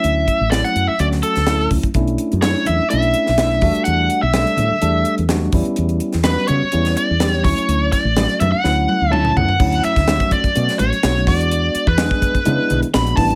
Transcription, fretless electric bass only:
\new Staff \with { instrumentName = "Fretless electric bass" } { \clef bass \time 4/4 \key e \dorian \tempo 4 = 126 d,8 r16 a,,8 r16 fis,16 r16 d,8 r16 d,8. cis,16 r16 | b,,8 r16 fis,8 r16 e,16 r16 b,,8 r16 b,,8. e,16 r16 | e,8 r16 b,,8 r16 a,16 r16 e,8 r16 e,8. e,16 r16 | e,8 r16 e,8 r16 cis16 r16 e,8 r16 e,8. d,16 r16 |
d,8 r16 a,,8 r16 fis,16 r16 d,8 r16 d,8. cis,16 r16 | d,8 r16 d,8 r8. b,16 r16 a,,16 r16 b,,8 e,8~ | e,8 r16 e,8 r8. cis16 r16 b,,16 r16 ais,,8 a,,8 | }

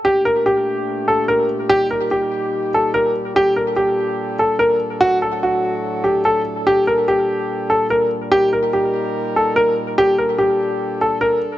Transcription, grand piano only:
\new Staff \with { instrumentName = "Grand piano" } { \time 4/4 \key g \minor \tempo 4 = 145 g'8 bes'8 g'4. a'8 bes'8 r8 | g'8 bes'8 g'4. a'8 bes'8 r8 | g'8 bes'8 g'4. a'8 bes'8 r8 | fis'8 a'8 fis'4. g'8 a'8 r8 |
g'8 bes'8 g'4. a'8 bes'8 r8 | g'8 bes'8 g'4. a'8 bes'8 r8 | g'8 bes'8 g'4. a'8 bes'8 r8 | }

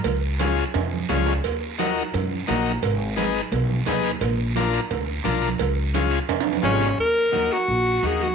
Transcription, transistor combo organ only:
\new Staff \with { instrumentName = "Transistor combo organ" } { \time 4/4 \key ees \minor \tempo 4 = 173 r4 <des' f' aes'>8 r4. <des' f' aes'>8 r8 | r4 <ees' ges' bes'>8 r4. <ees' ges' bes'>8 r8 | r4 <ees' aes' ces''>8 r4. <ees' aes' ces''>8 r8 | r4 <d' f' bes'>8 r4. <d' f' bes'>8 r8 |
r4 <des' f' aes'>8 r4. <des' f' aes'>8 r8 | r4 <bes ees' ges'>8 r4. <bes ees' ges'>8 r8 | }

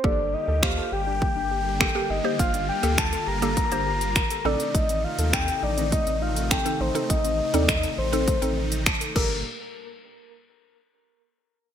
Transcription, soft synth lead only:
\new Staff \with { instrumentName = "Soft synth lead" } { \time 4/4 \key g \minor \tempo 4 = 102 d''8 ees''8 f''8 g''2 ees''8 | f''8 g''8 a''8 bes''2 d''8 | ees''8 f''8 g''8 d''8 ees''8 f''8 g''8 c''8 | ees''8. d''16 ees''16 r16 c''4. r8 bes'8 |
r1 | }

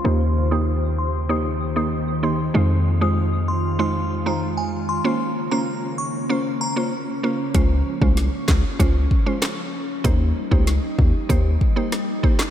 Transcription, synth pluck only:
\new Staff \with { instrumentName = "Synth pluck" } { \time 4/4 \key des \lydian \tempo 4 = 96 <bes ees' g' c''>8. <bes ees' g' c''>16 r4 <bes ees' g' c''>16 r8 <bes ees' g' c''>16 r8 <bes ees' g' c''>16 r16 | <aes ees' f' c''>8. <aes ees' f' c''>16 r4 <aes ees' f' c''>16 r8 <aes ees' f' c''>16 r4 | <bes des' f' c''>8. <bes des' f' c''>16 r4 <bes des' f' c''>16 r8 <bes des' f' c''>16 r8 <bes des' f' c''>16 r16 | <aes des' f' c''>8. <aes des' f' c''>16 r4 <aes des' f' c''>16 r8 <aes des' f' c''>16 r4 |
<bes ees' g' c''>8. <bes ees' g' c''>16 r4 <bes ees' g' c''>16 r8 <bes ees' g' c''>16 r8 <bes ees' g' c''>16 r16 | }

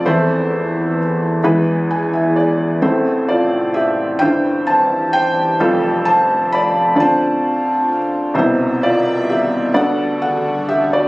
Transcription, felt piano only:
<<
  \new Staff \with { instrumentName = "Felt piano" } { \time 6/8 \key a \minor \tempo 4. = 43 << { <a' e''>4. r8 gis''16 e''16 d''8 | e'8 <f' d''>8 <g' e''>8 <c'' g''>8 <c'' a''>8 <c'' g''>8~ | <c'' g''>8 <c'' a''>8 <d'' b''>8 <c'' a''>4 r8 | <e' c''>8 <f' d''>8 <g' e''>8 <a' fis''>8 <a' fis''>8 <g' e''>16 <fis' d''>16 | } \\ { <a e' c''>4 r8 <gis e' b'>4 r8 | <a c' c''>4 r8 <g e'>4 r8 | <g f' a'>4 r8 <c' f' d''>4 r8 | <b, c'' e''>4 r8 <b fis' d''>4 r8 | } >> }
  \new Staff \with { instrumentName = "Felt piano" } { \clef bass \time 6/8 \key a \minor <e, e>4. <e, e>4. | <a,, a,>4. <g,, g,>4. | <f,, f,>4. <d, d>4. | <c, c>4. <d, d>4. | }
>>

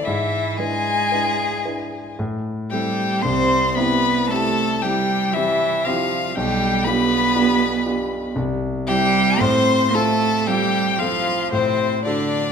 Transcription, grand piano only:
\new Staff \with { instrumentName = "Grand piano" } { \time 3/4 \key c \major \tempo 4 = 57 gis,8 <d' e' b'>8 <d' e' b'>8 <d' e' b'>8 a,8 <c' e' a'>8 | c,8 <c' e' g'>8 <c' e' g'>8 <c' e' g'>8 <c' e' g'>8 <c' e' g'>8 | b,,8 <d' f' g'>8 <d' f' g'>8 <d' f' g'>8 c,8 <c' e' g'>8 | \key f \lydian a,8 <c' f' a'>8 <c' f' a'>8 <c' f' a'>8 a,8 <d' fis' a'>8 | }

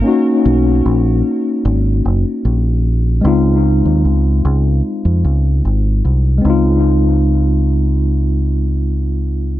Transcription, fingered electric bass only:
\new Staff \with { instrumentName = "Fingered electric bass" } { \clef bass \time 4/4 \key des \major \tempo 4 = 75 r8 ces,8 bes,,8 r8 aes,,8 ges,,16 r16 bes,,4 | des,8. ees,16 des,8 des,8 r16 f,16 des,8 aes,,8 c,8 | des,1 | }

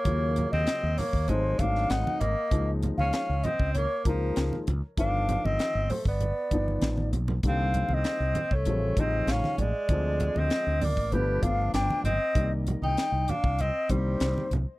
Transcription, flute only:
\new Staff \with { instrumentName = "Flute" } { \time 4/4 \key g \minor \tempo 4 = 98 des''8. ees''8. des''8 c''8 f''8 ges''8 ees''8~ | ees''16 r8 f''8. ees''8 des''8 bes'4 r8 | f''8. ees''8. c''16 d''4.~ d''16 r8 | f''8. ees''4 des''8. ees''8 eis''8 d''8~ |
d''8. ees''8. d''8 b'8 f''8 g''8 ees''8~ | ees''16 r8 g''8. f''8 ees''8 c''4 r8 | }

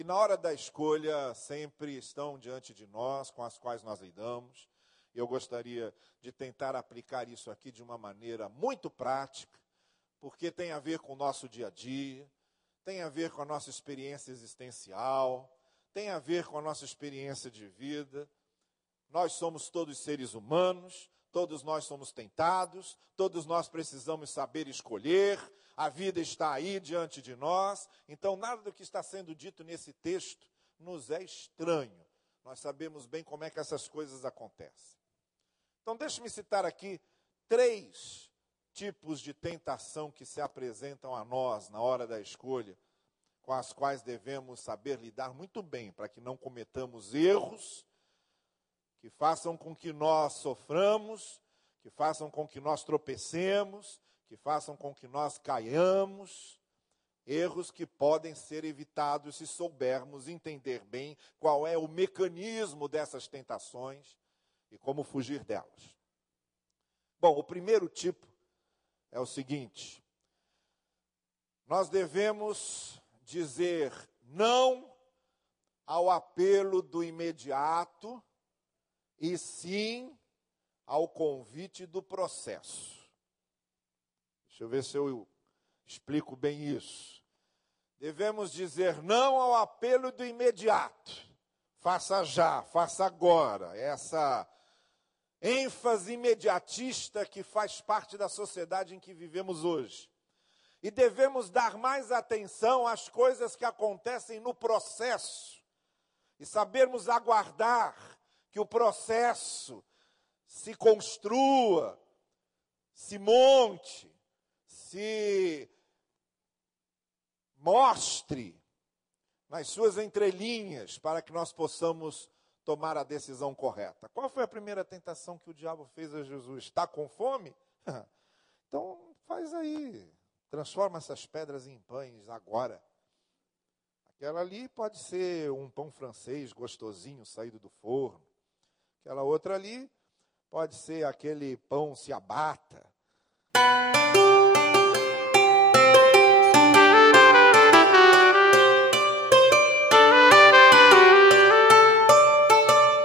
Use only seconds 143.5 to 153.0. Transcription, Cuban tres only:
\new Staff \with { instrumentName = "Cuban tres" } { \time 4/4 \key g \major \tempo 4 = 151 b4 d'8 g'4 d'8 g'8 c''8~ | c''8 g'4 c'8 c''8 g'4 d'8 | d'4 g'4 d'8 g'4 d''8~ | d''8 c''4 d''4 c''8 d''4 |
d'4 g'4 d'8 g'4 d''8~ | d''8 a'4 d''4 a'8 d''4 | }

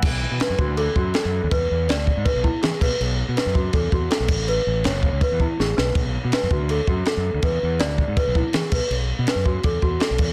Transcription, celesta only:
\new Staff \with { instrumentName = "Celesta" } { \time 4/4 \key b \dorian \tempo 4 = 163 r4 b'8 fis'8 a'8 fis'8 a'4 | b'4 d''4 b'8 e'8 gis'8 b'8 | r4 b'8 fis'8 a'8 fis'8 a'4 | b'4 cis''4 b'8 e'8 gis'8 b'8 |
r4 b'8 fis'8 a'8 fis'8 a'4 | b'4 d''4 b'8 e'8 gis'8 b'8 | r4 b'8 fis'8 a'8 fis'8 a'4 | }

